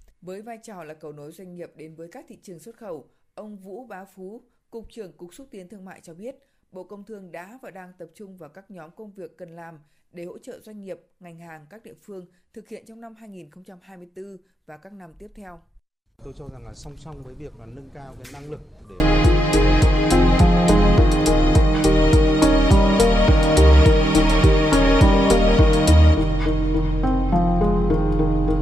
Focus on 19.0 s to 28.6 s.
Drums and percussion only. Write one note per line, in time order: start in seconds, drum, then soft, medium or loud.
19.24 kick medium
19.24 closed hi-hat soft
19.53 closed hi-hat medium
19.82 kick medium
19.82 closed hi-hat soft
20.11 closed hi-hat medium
20.39 kick loud
20.39 closed hi-hat soft
20.68 closed hi-hat medium
20.98 kick loud
21.12 closed hi-hat soft
21.26 closed hi-hat medium
21.55 kick medium
21.55 closed hi-hat soft
21.84 closed hi-hat medium
22.13 kick medium
22.13 closed hi-hat soft
22.42 closed hi-hat medium
22.71 kick loud
22.71 closed hi-hat soft
23.00 closed hi-hat medium
23.28 kick medium
23.43 closed hi-hat soft
23.57 closed hi-hat medium
23.86 kick medium
23.86 closed hi-hat soft
24.15 closed hi-hat medium
24.30 closed hi-hat soft
24.43 kick medium
24.43 closed hi-hat soft
24.73 closed hi-hat medium
25.01 kick loud
25.01 closed hi-hat soft
25.30 closed hi-hat medium
25.59 kick medium
25.73 closed hi-hat soft
25.87 closed hi-hat medium